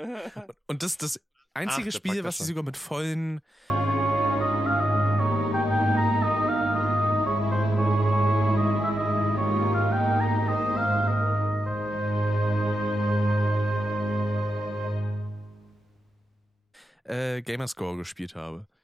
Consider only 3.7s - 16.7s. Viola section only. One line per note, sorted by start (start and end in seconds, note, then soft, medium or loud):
3.70 5.15 C#4 soft
3.70 5.15 F4 soft
5.20 7.22 A#3 soft
5.20 7.23 D#4 soft
7.26 9.34 G#3 soft
7.26 9.34 E4 soft
9.38 11.39 A#3 soft
9.38 11.39 D#4 soft
11.66 14.92 G#3 soft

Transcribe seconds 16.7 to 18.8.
äh, Gamerscore gespielt habe.